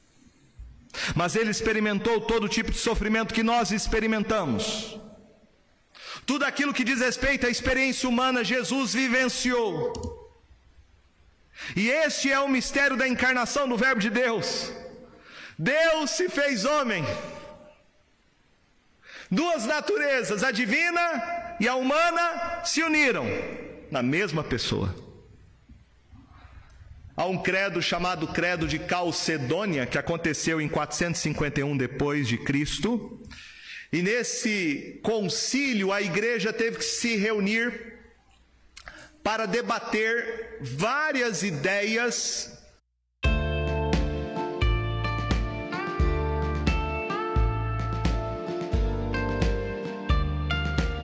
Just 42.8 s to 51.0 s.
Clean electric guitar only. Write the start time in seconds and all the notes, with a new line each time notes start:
43.24 C5
44.62 D5
45.04 D5
45.72 G4
46.68 A4
47.10 A4
49.14 C5
50.10 D5
50.51 F5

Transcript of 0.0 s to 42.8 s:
Mas ele experimentou todo tipo de sofrimento que nós experimentamos. Tudo aquilo que diz respeito à experiência humana, Jesus vivenciou. E este é o mistério da encarnação do Verbo de Deus. Deus se fez homem. Duas naturezas, a divina e a humana, se uniram na mesma pessoa. Há um credo chamado Credo de Calcedônia, que aconteceu em 451 depois de Cristo. E nesse concílio a igreja teve que se reunir para debater várias ideias